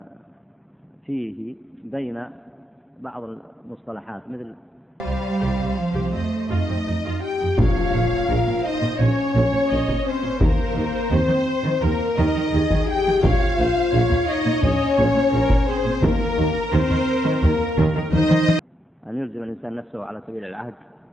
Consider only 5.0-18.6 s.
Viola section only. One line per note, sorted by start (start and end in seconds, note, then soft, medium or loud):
5.04 5.12 F4 soft
5.40 5.57 G4 soft
5.58 5.65 C4 soft
5.94 6.12 G4 soft
6.13 6.20 C4 soft
6.49 6.67 F4 soft
6.69 6.76 C4 soft
6.86 6.94 D#4 soft
7.04 7.21 F4 soft
7.39 7.47 D#4 soft
7.57 8.25 C#5 medium
8.29 8.65 A#4 soft
8.64 9.00 C5 medium
8.99 9.33 C#5 medium
9.34 9.70 C#5 medium
9.70 10.06 D#5 medium
10.06 10.41 C#4 soft
10.41 11.80 C5 medium
11.81 12.53 A#4 medium
12.53 13.24 G#4 medium
13.23 13.58 C#5 medium
13.58 13.93 C5 medium
13.93 14.63 C#5 medium
14.62 14.98 D#5 medium
14.97 15.33 C#5 medium
15.33 15.68 A#4 medium
15.68 16.03 G#4 medium
16.03 18.09 A#4 medium
18.14 18.59 C5 medium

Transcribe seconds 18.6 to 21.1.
أن يلزم الإنسان نفسه على سبيل العهد